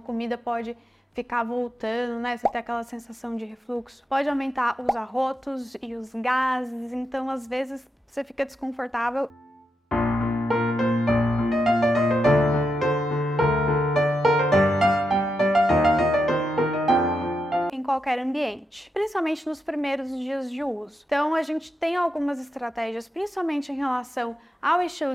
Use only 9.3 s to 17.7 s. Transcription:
Already playing: A4
9.91 A#1 A#2 D4 F4
10.21 A#2
10.50 A#2 A#4
10.79 A#2 C5
11.07 A#1 A#2 D5
11.38 A#2
11.52 D#5
11.66 A#2 F5
11.82 D5
11.95 A#2 D#5
12.11 C5
12.24 D2 D3 D4 F4 D5
12.54 D3
12.81 D3 C5
13.11 D3
13.39 D2 D3 A#4
13.68 D3
13.96 D3 D5
14.25 D3 A#4
14.39 C5
14.52 G2 G3 D4 G4 D5
14.81 G3 F5
15.11 G3 G5
15.39 G3 D5
15.55 F5
15.69 D#2 D#3 D#4 G4 D#5
15.84 F5
15.99 D#3 D#5
16.14 D5
16.28 D#3 C5
16.58 D#3 A#4
16.73 D#5
16.88 F2 F3 D4 F4 G5
17.22 F3
17.52 F3 F5

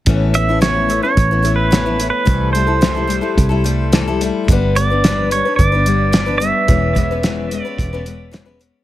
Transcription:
0.06 A1 A2 E3 A3 B3 C#4 E4, kick, closed hi-hat
0.34 A3 B3 C#4 E4 E5, closed hi-hat
0.49 A3 B3 C#4 E4
0.61 A2 E3 A3 B3 C#4 E4 C#5, snare, closed hi-hat
0.89 A3 B3 C#4 E4, closed hi-hat
1.03 A3 B3 C#4 E4 C#5
1.17 A1, kick, closed hi-hat
1.31 A3 B3 C#4 E4
1.43 A3 B3 C#4 E4, closed hi-hat
1.56 B4
1.71 A2 E3 A3 B3 C#4 E4, snare, closed hi-hat
1.86 A3 B3 C#4 E4
1.99 A3 B3 C#4 E4, closed hi-hat
2.10 B4
2.25 C2 C3 E3 G3 A3 E4 A4, kick, closed hi-hat
2.53 G3 A3 E4 C5, closed hi-hat
2.57 A4
2.67 G3 A3 E4 A4
2.81 C3 E3 G3 A3 E4 A4, snare, closed hi-hat
2.95 G3 A3 E4 A4
3.07 G3 A3 E4 A4, closed hi-hat
3.21 G3 A3 E4 A4
3.37 C2, kick, closed hi-hat
3.49 G3 A3 E4 A4
3.64 G3 A3 E4 A4, closed hi-hat
3.92 C3 E3 G3 A3 E4 A4, snare, closed hi-hat
4.08 G3 A3 E4 A4
4.21 G3 A3 E4 A4, closed hi-hat
4.48 G1 G3 B3 D4, kick, closed hi-hat
4.52 B4
4.75 G3 B3 D4 B4 D5, closed hi-hat
4.90 B3 D4 B4
5.04 G3 B3 D4 B4, snare, closed hi-hat
5.31 G3 B3 D4 B4 C#5, closed hi-hat
5.45 B3 D4 B4
5.56 G1 D5, kick, closed hi-hat
5.72 B3 D4 B4
5.86 G3 B3 D4 B4, closed hi-hat
6.12 G3 B3 D4 B4, snare, closed hi-hat
6.26 B3 D4 B4
6.38 G3 B3 D4 B4 E5, closed hi-hat
6.68 E1 E2 E3 G#3 B3 C#4 B4, kick, closed hi-hat
6.95 G#3 B3 C#4 B4, kick, closed hi-hat
7.11 G#3 B3 C#4 B4
7.23 E2 E3 G#3 B3 C#4 B4, snare, closed hi-hat
7.51 G#3 B3 C#4 B4, closed hi-hat
7.62 B3 B4 D5
7.66 G#3 C#4
7.78 E1, kick, closed hi-hat
7.93 G#3 B3 C#4 B4
8.06 G#3 B3 C#4 B4, closed hi-hat
8.31 E2 E3 G#3 B3 C#4 B4, snare, closed hi-hat
8.46 G#3 B3 C#4 B4
8.59 G#3 B3 C#4 B4, closed hi-hat

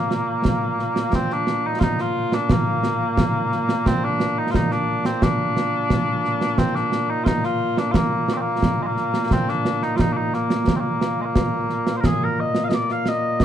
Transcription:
Already playing: A#2 A#3
0.11 snare
0.45 concert bass drum, snare
0.79 snare
0.96 snare
1.13 C4, concert bass drum, snare
1.30 D4, snare
1.47 snare
1.67 D#4
1.79 D#4 F4, concert bass drum, snare
1.98 F4, snare
2.32 D4, snare
2.50 A#3, concert bass drum, snare
2.84 snare
3.18 concert bass drum, snare
3.52 snare
3.69 snare
3.86 C4, concert bass drum, snare
4.04 D4
4.20 snare
4.38 D#4
4.51 F4, concert bass drum, snare
4.55 D#4
4.71 D4, snare
5.05 C4, snare
5.22 D4, concert bass drum, snare
5.57 snare
5.90 concert bass drum, snare
6.25 snare
6.41 snare
6.58 C4, concert bass drum, snare
6.75 D4, snare
6.92 snare
7.10 D#4
7.24 D#4 F4, concert bass drum, snare
7.43 F4, snare
7.77 D4, snare
7.91 F4, concert bass drum, snare
7.96 A#3
8.29 snare
8.33 C4 D4
8.41 A#3
8.63 concert bass drum, snare
8.82 G#3
8.86 A#3
8.97 snare
9.14 snare
9.31 C4, concert bass drum, snare
9.48 D4, snare
9.65 snare
9.82 D#4, snare
9.96 F4, concert bass drum, snare
10.00 D#4
10.13 D4
10.17 D#4
10.34 A#3, snare
10.50 snare
10.68 concert bass drum, snare
10.76 A#3 C4
11.01 snare
11.21 G#3
11.25 A#3
11.36 concert bass drum, snare
11.70 snare
11.87 snare
11.96 A#4 C5
12.04 G#4, concert bass drum, snare
12.24 A#4
12.40 D#5
12.55 snare
12.64 F5
12.68 D#5, snare
12.74 D5
12.89 F5, snare
13.06 D#5, snare
13.40 concert bass drum, snare

